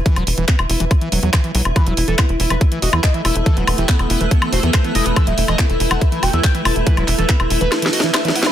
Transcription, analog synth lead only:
\new Staff \with { instrumentName = "Analog synth lead" } { \time 4/4 \key c \lydian \tempo 4 = 141 r1 | b'16 e'16 e'16 a'16 e'16 e'16 e'16 b'16 e'16 e'16 dis''16 e'16 dis''16 e'16 e''16 e'16 | a'16 b16 b16 g'16 b16 b16 b16 b'16 b16 b16 c''16 b16 c''16 b16 dis''16 b16 | e''16 e'16 e'16 dis''16 e'16 e'16 e'16 fis''16 e'16 e'16 g''16 e'16 g''16 e'16 a''16 e'16 |
b'16 e'16 e'16 a'16 e'16 e'16 e'16 b'16 e'16 e'16 dis''16 e'16 e''16 e'16 fis''16 e'16 | }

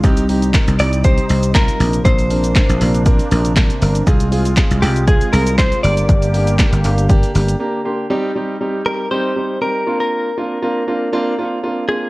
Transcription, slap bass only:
\new Staff \with { instrumentName = "Slap bass" } { \clef bass \time 4/4 \key c \minor \tempo 4 = 119 c,4~ c,16 c,16 c,4 c,4 bes,,8 | bes,,4~ bes,,16 bes,,16 bes,,4 bes,,4 g,,8 | c,4~ c,16 c,16 c,4 c,4 g,,8 | g,,4~ g,,16 g,,16 g,,4 g,,8 r4 |
r1 | r1 | }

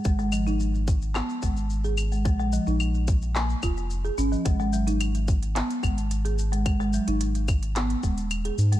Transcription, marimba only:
\new Staff \with { instrumentName = "Marimba" } { \clef bass \time 4/4 \key gis \dorian \tempo 4 = 109 gis16 gis16 eis16 dis'16 r4 b16 r16 gis16 r8 gis'16 r16 gis16 | gis16 gis16 eis16 dis'16 r4 ais16 r16 eis'16 r8 gis'16 cis'16 eis16 | gis16 gis16 fis16 dis'16 r4 b16 r16 gis16 r8 gis'16 r16 gis16 | gis16 gis16 fis16 dis'16 r4 b16 r16 gis16 r8 gis'16 r16 gis16 | }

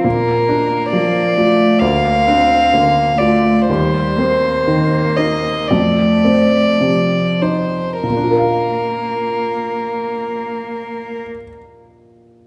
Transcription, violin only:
\new Staff \with { instrumentName = "Violin" } { \time 4/4 \key bes \major \tempo 4 = 57 bes'4 d''4 f''4. d''8 | c''4. ees''8 d''4. c''8 | bes'1 | }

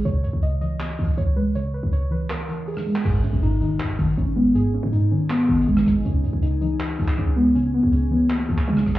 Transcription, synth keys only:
\new Staff \with { instrumentName = "Synth keys" } { \time 4/4 \key gis \minor \tempo 4 = 160 cis''8 cis''8 dis''8 dis''4. cis''8 b'8 | cis''8 b'8 cis''8 b'8 ais'4 gis'4 | gis'8 cis'8 dis'8 dis'4. cis'8 b8 | gis'8 cis'8 dis'8 cis'8 b4 gis4 |
cis'8 cis'8 dis'8 dis'4. cis'8 b8 | cis'8 b8 cis'8 b8 ais4 gis4 | }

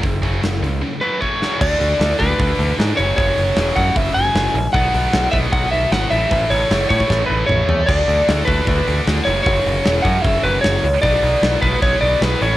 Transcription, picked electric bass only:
\new Staff \with { instrumentName = "Picked electric bass" } { \clef bass \time 4/4 \key fis \minor \tempo 4 = 153 fis,,4 fis,,8 cis,8 r2 | d,8 d,8 d,8 d,8 d,8 d,8 gis,8 fis,,8 | fis,,8 fis,,8 e,,8 fis,8 fis,,8 fis,,8 fis,,8 ais,,8 | b,,8 b,,8 b,,8 b,,8 b,,8 b,,8 gis,,8 a,,8 |
a,,8 a,,8 fis,,8 a,8 a,,8 a,,8 a,,8 e,8 | d,8 d,8 d,8 d,8 d,8 d,8 d,8 fis,,8 | fis,,8 fis,,8 e,,8 fis,8 fis,,8 fis,,8 fis,,8 cis,8 | b,,8 b,,8 b,,8 b,,8 b,,8 b,,8 b,,8 a,,8 | }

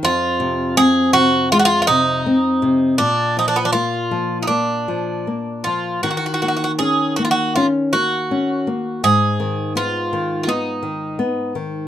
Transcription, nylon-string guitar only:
\new Staff \with { instrumentName = "Nylon-string guitar" } { \clef bass \time 4/4 \key ees \minor \tempo 4 = 81 f,8 c8 c'8 c8 aes8 c8 c'8 c8 | bes,8 f8 bes8 f8 bes8 f8 bes8 f8 | ees8 bes8 des'8 bes8 des'8 bes8 des'8 bes8 | aes,8 ees8 ces'8 ees8 ces'8 ees8 ces'8 ees8 | }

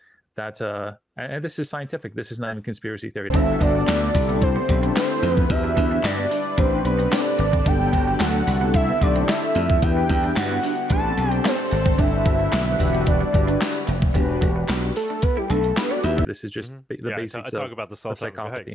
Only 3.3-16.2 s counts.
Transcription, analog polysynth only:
\new Staff \with { instrumentName = "Analog polysynth" } { \time 4/4 \key e \minor \tempo 4 = 111 <b d' fis' a'>4. <d' e' g' a'>4 <d' e' g' a'>4 r8 | <d' fis' g' b'>4. r8 <c' d' g' b'>8 <c' d' g' b'>4 r8 | <fis b d' a'>4. <d' e' g' a'>4 <d' e' g' a'>4 r8 | <d' e' g' b'>4. r8 <c' d' g' b'>8 <c' d' g' ais' c''>4 r8 |
<d' fis' a' b'>4. <d' fis' g' b'>4 <d' fis' g' b'>4 r8 | <d' fis' g' b'>4. r4. <d' fis' g' b'>8 r8 | }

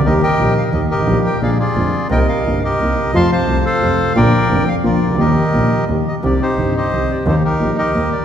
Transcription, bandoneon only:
\new Staff \with { instrumentName = "Bandoneon" } { \time 3/4 \key ees \major \tempo 4 = 175 << { ees''8 g''4 f''8 ees''8 ees''8~ | ees''8 g''8 f''8 d''4. | g''8 f''4 ees''4. | c'''8 a''4 f''4. |
g''4. f''8 d''4 | ees''2 r8 ees''8 | \key c \minor d''8 c''4 ees''4 d''8 | c''8 bes'4 ees''4 d''8 | } \\ { <g' bes'>8 <bes' ees''>4. r8 <g' bes'>8~ | <g' bes'>4 <aes' d''>8 <f' aes'>4. | <bes' ees''>8 bes'4 <g' bes'>4. | <f'' a''>8 <c'' f''>4 <a' c''>4. |
<bes' d''>4. r8 <f' bes'>4 | <g' bes'>2 r4 | g'8 <ees' g'>4 <g' c''>4. | <ees' g'>8 <ees' g'>4 <g' bes'>4. | } >> }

